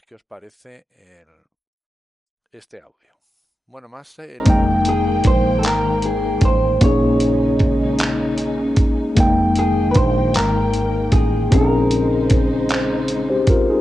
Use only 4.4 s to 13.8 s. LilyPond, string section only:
\new Staff \with { instrumentName = "String section" } { \time 6/8 \key f \minor \tempo 4. = 51 << { <ees bes g''>2. | <des des' ees'>2. | <ees bes g''>2. | <des ees' c''>2. | } \\ { aes2. | aes2. | aes2.~ | aes2. | } >> }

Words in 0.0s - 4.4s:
qué os parece este audio. Bueno, más eh,